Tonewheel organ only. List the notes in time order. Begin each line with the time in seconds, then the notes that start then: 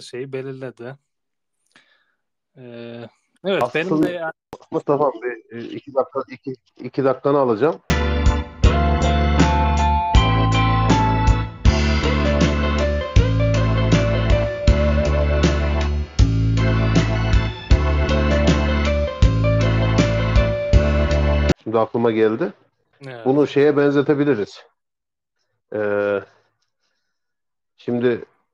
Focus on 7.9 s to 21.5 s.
Already playing: B3 D4 F4 A4
8.63 E3 C4 F#4 A4
10.13 B3 C#4 E4 G4
10.51 B3 C#4 E4 A4
11.64 A3 C4 E4 F#4
13.53 A3 C4 E4 F#4
14.67 A3 C4 E4 F#4
16.57 A3 C4 E4 F#4 C5
16.77 D5
16.94 E5
17.15 F#5
17.33 A5
17.70 A3 C4 E4 F#4
19.59 A3 C4 E4 F#4
20.73 A3 C4 E4 F#4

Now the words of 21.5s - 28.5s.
Şimdi aklıma geldi. evet, Bunu şeye benzetebiliriz. Ee, şimdi